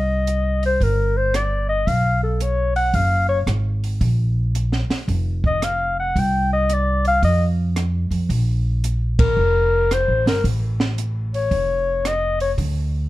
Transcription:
Already playing: C2 D#5
0.27 closed hi-hat
0.63 C5, open hi-hat
0.80 G1 A#4, kick, open hi-hat
1.17 C5
1.34 D5, cross-stick, closed hi-hat
1.69 D#5
1.87 B1 F5, kick, open hi-hat
2.23 A4
2.40 C#5, closed hi-hat
2.76 F#5, open hi-hat
2.93 F#1 F5, kick, open hi-hat
3.29 C#5
3.46 G#1, cross-stick, closed hi-hat
3.84 open hi-hat
4.00 A#1, kick, open hi-hat
4.55 closed hi-hat
4.72 snare
4.89 muted upright bass stroke, snare, open hi-hat
5.08 F1, kick, open hi-hat
5.44 D#5, kick
5.62 F5, cross-stick, closed hi-hat
6.00 F#5
6.16 C2 G5, kick, open hi-hat
6.53 D#5
6.69 D5, closed hi-hat
7.05 F5, open hi-hat
7.23 F2 D#5, kick, open hi-hat
7.76 cross-stick, closed hi-hat
8.11 F2, open hi-hat
8.29 A#1, kick, open hi-hat
8.84 closed hi-hat
9.19 A#4, kick, ride
9.36 F1
9.91 C5, cross-stick, closed hi-hat
10.08 A1
10.26 G1 A#4, snare, open hi-hat
10.44 A1, kick, open hi-hat
10.80 snare
10.98 closed hi-hat
11.34 C#5, open hi-hat
11.51 F1, kick, open hi-hat
12.05 D#5, cross-stick, closed hi-hat
12.40 C#5, open hi-hat
12.58 D2, kick, open hi-hat

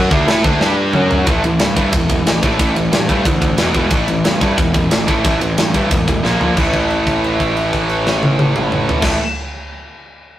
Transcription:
Already playing: F#2 F#3 C#4 F#4
0.11 D2 D3 A3 D4, kick
0.28 A2 A3 E4 A4, snare, crash
0.44 D2 D3 A3 D4, kick
0.60 G2 G3 D4 G4, snare
0.93 F#2 F#3 C#4 F#4, mid tom
1.11 floor tom
1.27 A1 A2 E3 A3, kick, ride
1.44 A1 A2 E3, ride
1.60 G2 A2 E3, snare, ride
1.76 G2 A2 E3 A3, kick, ride
1.93 E1 A2 E3, kick, ride
2.10 A2 E3, kick, ride
2.26 A1 A2 E3, snare, ride
2.42 A1 A2 E3 A3, kick, ride
2.59 A1 A2 E3 A3, kick, ride
2.75 A1 A2 E3, ride
2.92 G2 A2 E3, snare, ride
3.08 G2 A2 E3 A3, kick, ride
3.25 D2 A2 E3, kick, ride
3.41 A2 E3, kick, ride
3.57 E1 E2 B2 E3, snare, ride
3.74 E1 E2 B2 E3, kick, ride
3.90 A1 A2 E3 A3, kick, ride
4.08 A1 A2 E3, ride
4.24 G2 A2 E3, snare, ride
4.41 G2 A2 E3 A3, kick, ride
4.58 E1 A2 E3, kick, ride
4.74 A2 E3, kick, ride
4.91 A1 A2 E3, snare, ride
5.08 A1 A2 E3 A3, kick, ride
5.25 A1 A2 E3 A3, kick, ride
5.41 A1 A2 E3, ride
5.58 G2 A2 E3, snare, ride
5.74 G2 A2 E3 A3, kick, ride
5.91 E1 A2 E3, kick, ride
6.08 A2 E3, kick, ride
6.23 A#1 A#2 F3 A#3, snare
6.40 A#1 A#2 F3 A#3, floor tom
6.56 A1 A2 E3, kick, crash
6.60 A3
6.74 kick, crash
6.90 crash
7.07 kick, crash
7.24 crash
7.40 kick, crash
7.57 crash
7.73 kick, crash
7.89 crash
8.07 snare
8.23 high tom
8.39 high tom
8.56 mid tom
8.72 mid tom
8.89 floor tom
9.02 A1 A2 E3, kick, snare, crash
9.06 A3

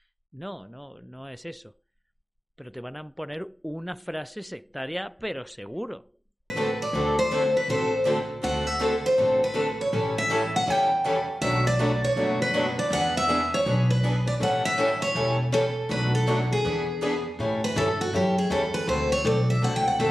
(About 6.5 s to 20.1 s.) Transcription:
Already playing: A1 B4
6.56 D3 A3 C4 F#4 A4
6.82 D5
6.93 D2 D3 A3 C4 F#4 A4
7.19 C5
7.31 D3 A3 C4 F#4 A4
7.57 B4
7.68 A1 D3 A3 C4 F#4 A4 C5
8.06 D3 A3 C4 F#4 A4
8.42 D2 D3 A3 C4 F#4 A4 F#5
8.67 E5
8.81 D3 A3 C4 F#4 A4
9.06 C5
9.17 A1 D3 A3 C4 F#4 A4
9.44 B4
9.54 D3 A3 C4 F#4 A4
9.81 C#5
9.93 A1 E3 G3 C#4 E4 A4
10.18 E5
10.30 E3 G3 C#4 E4 A4
10.56 F#5
10.67 E2 E3 G3 C#4 E4 A4 G5
11.05 E3 G3 C#4 E4 A4
11.41 B1 B2 F#3 A3 D4 F#4 B4 E5
11.67 D5
11.79 B2 F#3 A3 D4 F#4 B4
12.04 C#5
12.16 F#1 B2 F#3 A3 D4 F#4 B4
12.42 B4
12.54 B2 F#3 A3 D4 F#4 B4
12.79 D5
12.90 E2 E3 B3 D4 G#4 B4 F#5
13.17 E5
13.28 E3 B3 D4 G#4 B4
13.54 C#5
13.66 B1 E3 B3 D4 G#4 B4
13.90 B4
14.03 E3 B3 D4 G#4 B4
14.27 D5
14.40 A1 E3 G3 C#4 E4 A4 F#5
14.65 E5
14.77 E3 G3 C#4 E4 A4
15.02 C#5
15.15 E1 E3 G3 C#4 E4 A4
15.52 E3 G3 C#4 E4 A4
15.89 B1 B2 F#3 A3 D4 F#4 B4
16.15 A4
16.26 B2 F#3 A3 D4 F#4 B4
16.53 G#4
16.65 E2 E3 B3 D4 G#4 B4
17.02 E3 B3 D4 G#4 B4
17.39 A2 E3 G3 C#4 E4 A4
17.64 B4
17.76 G2 E3 G3 C#4 E4 A4
18.01 F#4
18.13 F#2 E3 G3 C#4 E4 G4 A4
18.38 G#4
18.50 E2 E3 G3 C#4 E4 A4
18.74 B4, muted upright bass stroke
18.87 D2 D3 A3 C4 F#4 A4 C5
19.12 C#5
19.24 B1 D3 A3 C4 F#4 A4 D5
19.50 E5
19.62 C2 D3 A3 C4 F#4 A4 F#5
19.76 G5
19.88 F#5
19.99 G1 D3 A3 C4 F#4 A4 E5

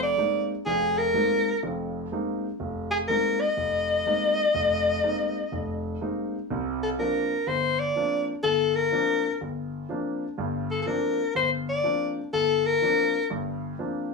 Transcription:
Already playing: F1 F2
0.03 D5
0.17 G#3 A#3 C4 D#4
0.66 F1 F2 G#4
0.98 A#4
1.14 G#3 A#3 C4 D#4
1.63 F1 F2
2.12 G#3 A#3 C4 D#4
2.60 F1
2.91 G#4
3.08 G#3 A#3 C4 D#4 A#4
3.41 D#5
3.57 F1
4.06 G#3 A#3 C4 D#4
4.54 F1
5.03 G#3 A#3 C4 D#4
5.52 F1
6.01 G#3 A#3 C4 D#4
6.50 C2 C3
6.83 A4
6.98 F3 A#3 C4 D4 A#4
7.47 G1 C5
7.79 D5
7.96 F3 A#3 C4 D4
8.43 G1 A4
8.75 A#4
8.92 F3 A#3 C4 D4
9.41 G1
9.89 F3 A#3 C4 D4
10.38 G1 G2
10.71 A4
10.82 F3 A4
10.87 A#3 C4 D4 A#4
11.35 G1 C5
11.69 D5
11.84 F3 A#3 C4 D4
12.33 G1 A4
12.66 A#4
12.82 F3 A#3 C4 D4
13.30 G1 G2
13.79 F3 A#3 C4 D4

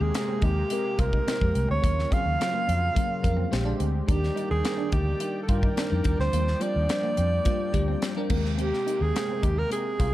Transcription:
Already playing: C3 G#3 A#3 C4 G4 A#4 G5
0.01 D#2 G#4, muted clean electric guitar stroke
0.14 G#3 C4 G4 A4, muted clean electric guitar stroke, snare, closed hi-hat
0.23 A#4
0.29 C4
0.42 D#2 D#4 G4, kick, closed hi-hat
0.70 G#3 C4 G4 A#4, muted clean electric guitar stroke, closed hi-hat
0.99 C2 G#3 C4 F4 G4 A#4, kick, closed hi-hat
1.13 D#4, kick
1.27 D#4, snare, closed hi-hat
1.41 F2 G#3 C4 G4 C5, kick
1.55 C2, muted clean electric guitar stroke, closed hi-hat
1.69 D2 C4 C#5
1.82 D#2 C#3 F#3 A#3 C#4 F4 A#4, kick, closed hi-hat
1.99 snare
2.10 F#3 C4 C#4 F4 G#4 F5, kick, closed hi-hat
2.26 D#2, muted clean electric guitar stroke
2.39 F#3 C#4 F4 A#4, muted clean electric guitar stroke, snare, closed hi-hat
2.53 A#3
2.67 F2 C#4, closed hi-hat
2.95 F#3 A#3 C#4 F4 A#4, kick, closed hi-hat
3.22 F2 F#3 C#4 F4 A#4, muted clean electric guitar stroke, kick, closed hi-hat
3.37 C4
3.51 A#1 D3 G#3 C4 D4 G4 C5, muted clean electric guitar stroke, snare, closed hi-hat
3.64 G#3 D4 G4 C5
3.79 D2 C4, closed hi-hat
4.06 D#2 D#3 G3 A#3 D4 D#4 G4 A#4 D5 G5, kick, closed hi-hat
4.24 snare
4.34 G3 D4 D#4 A#4, closed hi-hat
4.50 D#2 G#4, muted clean electric guitar stroke
4.63 G3 D4 D#4 A#4, muted clean electric guitar stroke, snare, closed hi-hat
4.78 D4
4.92 D2 D#4 G4, kick, closed hi-hat
5.20 G3 D4 D#4 A#4, muted clean electric guitar stroke, closed hi-hat
5.43 A4
5.47 G2 G3 D4 D#4 F4 A#4, kick, closed hi-hat
5.63 D#4, kick
5.77 D4, snare, closed hi-hat
5.89 F2 G3 D4 D#4 A#4
6.03 D#2 F3 G3 D4 F4 A#4, muted clean electric guitar stroke, kick, closed hi-hat
6.19 D2 C4 C5, snare
6.33 D#2 A#3, closed hi-hat
6.47 snare
6.60 G3 C4 D4 F4 A#4 D5, closed hi-hat
6.76 D#2, muted clean electric guitar stroke
6.88 G3 D4 F4 C5, muted clean electric guitar stroke, snare, closed hi-hat
7.03 A#3
7.17 F2 C4, closed hi-hat
7.44 G3 A#3 D4 F4 C5, kick, closed hi-hat
7.72 D2 G3 D4 F4 G4, muted clean electric guitar stroke, kick, closed hi-hat
7.88 C4
8.02 muted clean electric guitar stroke, snare, closed hi-hat
8.16 G3 D4 F4 A#4
8.29 D#2 C3 G#3 A#3 C4 G4 A#4, kick, crash
8.45 snare
8.58 C4 G4, closed hi-hat
8.74 snare
8.86 G#3 C4 D#4 G4 A#4, closed hi-hat
9.00 D#2 G#4, muted clean electric guitar stroke
9.14 G#3 C4 G4 A#4, muted clean electric guitar stroke, snare, closed hi-hat
9.29 C4
9.43 D#2 D#4 G4, kick, closed hi-hat
9.59 A#4
9.69 G#3 C4 G4 G#4 A#4, muted clean electric guitar stroke, closed hi-hat
9.99 C2 G#3 C4 F4 A#4 G5, kick, closed hi-hat

